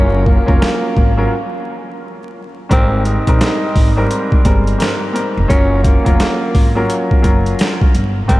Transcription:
0.00 0.37 F#1 loud
0.00 0.42 F#3 medium
0.00 0.22 C#4 loud
0.00 0.43 C#4 medium
0.00 0.43 F4 medium
0.00 0.43 A#4 loud
0.26 1.27 A#3 medium
0.26 kick loud
0.46 0.59 F1 medium
0.46 1.10 F#3 medium
0.46 1.10 C#4 medium
0.46 1.11 F4 medium
0.46 1.11 A#4 loud
0.46 kick medium
0.62 snare loud
0.97 1.25 G#1 medium
0.97 kick loud
1.17 1.31 F#3 medium
1.17 1.31 C#4 medium
1.17 1.31 F4 medium
1.17 1.31 A#4 loud
2.69 3.16 G#1 loud
2.69 3.21 G#2 medium
2.69 3.22 G3 medium
2.69 3.22 C4 medium
2.69 3.03 C4 loud
2.69 3.22 A#4 loud
2.69 kick loud
2.69 closed hi-hat medium
3.05 4.28 D#4 medium
3.05 closed hi-hat medium
3.27 3.38 A#1 medium
3.27 3.90 G#2 medium
3.27 3.90 G3 medium
3.27 3.91 C4 medium
3.27 3.91 A#4 loud
3.27 kick medium
3.27 closed hi-hat medium
3.41 snare loud
3.41 closed hi-hat medium
3.76 4.04 G#1 medium
3.76 kick loud
3.76 open hi-hat medium
3.96 4.42 G#2 medium
3.96 4.42 G3 medium
3.96 4.42 C4 medium
3.96 4.42 A#4 loud
4.11 closed hi-hat medium
4.32 kick medium
4.45 4.73 G1 medium
4.45 4.77 G3 medium
4.45 4.78 G#3 medium
4.45 4.78 C4 medium
4.45 4.78 A#4 loud
4.45 kick medium
4.45 closed hi-hat medium
4.67 closed hi-hat medium
4.78 5.11 G#2 medium
4.78 5.12 G3 medium
4.78 5.13 C4 medium
4.78 5.13 A#4 medium
4.78 snare loud
4.78 closed hi-hat medium
5.13 5.47 G#2 medium
5.13 5.47 G3 medium
5.13 5.47 C4 medium
5.13 5.48 A#4 medium
5.13 closed hi-hat medium
5.37 5.48 F1 medium
5.48 5.95 F#1 medium
5.48 6.00 F#3 medium
5.48 6.01 C#4 medium
5.48 5.81 C#4 loud
5.48 6.01 F4 medium
5.48 6.01 A#4 loud
5.48 kick loud
5.48 closed hi-hat medium
5.84 7.07 A#3 medium
5.84 kick loud
5.84 closed hi-hat medium
6.04 6.17 F1 medium
6.04 6.68 F#3 medium
6.04 6.68 C#4 medium
6.04 6.69 F4 medium
6.04 6.69 A#4 loud
6.04 kick medium
6.04 closed hi-hat medium
6.20 snare loud
6.20 closed hi-hat medium
6.55 6.83 G#1 medium
6.55 kick loud
6.55 open hi-hat medium
6.75 7.21 F#3 medium
6.75 7.21 C#4 medium
6.75 7.21 F4 medium
6.75 7.21 A#4 loud
6.90 closed hi-hat medium
7.11 kick medium
7.22 7.52 F#1 medium
7.22 7.89 F#3 medium
7.22 7.89 C#4 medium
7.22 7.89 F4 medium
7.22 7.90 A#4 loud
7.22 kick medium
7.22 closed hi-hat medium
7.46 closed hi-hat medium
7.59 snare loud
7.59 closed hi-hat medium
7.82 kick loud
7.95 8.22 G1 medium
7.95 closed hi-hat medium
8.28 8.40 G#1 loud
8.28 8.40 G#2 medium
8.28 8.40 G3 medium
8.28 8.40 C4 loud
8.28 8.40 C4 medium
8.28 8.40 A#4 loud
8.28 kick loud
8.28 closed hi-hat medium

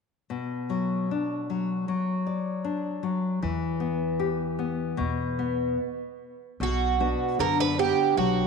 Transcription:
0.30 1.85 B2 soft
0.70 1.09 F#3 soft
1.11 1.50 D4 soft
1.50 1.87 F#3 soft
1.88 3.02 F#3 soft
2.27 2.64 D5 soft
2.65 3.03 D4 soft
3.03 3.41 F#3 soft
3.43 4.96 E2 medium
3.43 4.94 E3 medium
3.80 4.18 B3 soft
4.19 4.58 G4 soft
4.59 4.97 B3 soft
4.97 5.78 E2 medium
4.97 5.76 B2 soft
5.39 5.78 B3 soft
6.60 7.12 B1 medium
6.60 7.38 B2 medium
6.60 7.40 F#4 medium
7.00 7.63 B3 soft
7.00 7.63 D4 soft
7.00 7.63 F#4 soft
7.39 7.90 F#2 medium
7.39 8.15 D3 medium
7.39 7.60 A#4 medium
7.60 7.79 B4 medium
7.79 8.41 B3 soft
7.79 8.42 D4 soft
7.79 8.17 G4 medium
7.79 8.42 F#5 soft
8.17 8.46 B1 medium
8.17 8.46 F#3 medium
8.17 8.46 F#4 medium

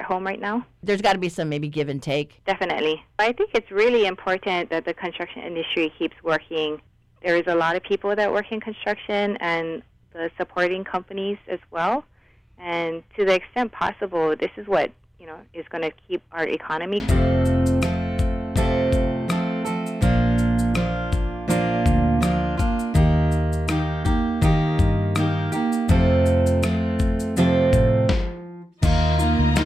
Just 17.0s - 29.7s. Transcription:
17.00 17.11 A4 medium
17.09 18.92 F1 loud
17.09 17.82 F2 medium
17.09 17.82 C3 medium
17.09 17.81 F3 medium
17.09 17.82 A3 medium
17.09 17.83 C4 medium
17.09 17.83 A4 medium
17.09 kick loud
17.09 shaker medium
17.45 shaker soft
17.66 shaker medium
17.82 18.56 F3 medium
17.82 18.56 A3 medium
17.82 18.57 C4 medium
17.82 18.57 A4 medium
17.82 cross-stick loud
17.82 shaker medium
18.19 kick medium
18.19 shaker soft
18.56 19.29 F2 medium
18.56 19.29 C3 medium
18.56 19.28 F3 medium
18.56 19.29 A3 medium
18.56 19.29 C4 medium
18.56 19.30 A4 medium
18.56 kick medium
18.56 shaker medium
18.92 19.62 A1 medium
18.92 kick medium
18.92 shaker soft
19.28 19.65 F3 medium
19.28 19.66 A3 medium
19.28 19.65 C4 medium
19.28 19.63 A4 medium
19.28 cross-stick loud
19.28 shaker medium
19.65 20.00 F3 soft
19.65 20.02 A3 medium
19.65 20.02 C4 medium
19.65 20.02 A4 medium
19.65 shaker soft
19.86 shaker soft
20.01 21.82 A#1 medium
20.01 20.75 A#2 medium
20.01 20.73 F3 medium
20.01 20.75 A#3 medium
20.01 20.75 D4 medium
20.01 20.76 F4 medium
20.01 kick loud
20.01 shaker medium
20.38 shaker soft
20.59 shaker medium
20.75 21.47 F3 medium
20.75 21.49 A#3 medium
20.75 21.48 D4 medium
20.75 21.49 F4 medium
20.75 cross-stick loud
20.75 shaker medium
21.12 kick medium
21.12 shaker soft
21.48 22.22 A#2 medium
21.48 22.19 F3 medium
21.48 22.21 A#3 medium
21.48 22.22 D4 medium
21.48 22.22 F4 medium
21.48 shaker medium
21.86 22.55 D2 medium
21.86 kick medium
21.86 shaker soft
22.21 22.58 F3 medium
22.21 22.59 A#3 medium
22.21 22.58 D4 medium
22.21 22.56 F4 medium
22.21 cross-stick loud
22.21 shaker medium
22.57 22.93 A#3 soft
22.57 22.95 D4 medium
22.57 22.95 F4 medium
22.57 kick medium
22.57 shaker soft
22.79 shaker soft
22.94 24.75 D#2 medium
22.94 23.67 D#3 medium
22.94 23.68 A#3 medium
22.94 23.69 D#4 medium
22.94 23.70 G4 medium
22.94 kick loud
22.94 shaker medium
23.32 shaker soft
23.53 shaker medium
23.68 24.05 D#3 medium
23.68 24.06 A#3 medium
23.68 24.05 D#4 medium
23.68 24.03 G4 medium
23.68 cross-stick loud
23.68 shaker medium
24.05 24.41 A#3 soft
24.05 24.42 D#4 soft
24.05 24.42 G4 medium
24.05 kick medium
24.05 shaker soft
24.41 25.15 D#3 medium
24.41 25.16 A#3 medium
24.41 25.16 D#4 medium
24.41 25.17 G4 medium
24.41 kick loud
24.41 shaker medium
24.79 25.49 G2 medium
24.79 kick medium
24.79 shaker soft
25.15 25.53 D#3 medium
25.15 25.53 A#3 medium
25.15 25.53 D#4 medium
25.15 25.51 G4 medium
25.15 cross-stick loud
25.15 shaker medium
25.52 25.90 A#3 soft
25.52 25.90 D#4 medium
25.52 25.89 G4 medium
25.52 shaker soft
25.72 shaker soft
25.89 26.63 F2 medium
25.89 27.69 F2 loud
25.89 26.63 C3 medium
25.89 26.62 F3 medium
25.89 26.63 A3 medium
25.89 26.64 C4 medium
25.89 26.64 A4 medium
25.89 kick loud
25.89 shaker medium
26.26 shaker soft
26.46 shaker medium
26.63 27.37 F3 medium
26.63 27.37 A3 medium
26.63 27.37 C4 medium
26.63 27.38 A4 medium
26.63 cross-stick loud
26.63 shaker medium
26.99 kick medium
26.99 shaker soft
27.20 shaker soft
27.37 28.10 F2 medium
27.37 28.10 C3 medium
27.37 28.61 F3 medium
27.37 28.11 A3 medium
27.37 28.11 C4 medium
27.37 28.11 A4 medium
27.37 shaker medium
27.73 28.07 A2 medium
27.73 kick medium
27.73 shaker soft
28.09 kick loud
28.09 snare medium
28.82 29.36 D#2 loud
28.82 29.19 D#3 medium
28.82 29.20 A#3 medium
28.82 29.19 D#4 medium
28.82 29.65 F4 medium
28.82 29.17 F4 medium
28.82 29.65 A#4 medium
28.82 29.65 D#5 medium
28.82 29.65 A#5 medium
28.82 kick loud
28.82 crash loud
28.82 shaker medium
29.18 29.54 A#3 soft
29.18 29.55 D#4 soft
29.18 29.55 F4 medium
29.18 shaker soft
29.39 29.65 D2 medium
29.55 29.65 A#3 medium
29.55 29.65 D#4 medium
29.55 29.65 F4 loud
29.55 snare loud
29.55 shaker medium

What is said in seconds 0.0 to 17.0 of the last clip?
home right now. There's got to be some maybe give and take. Definitely. I think it's really important that the construction industry keeps working. There is a lot of people that work in construction and the supporting companies as well. And to the extent possible, this is what, you know, is going to keep our economy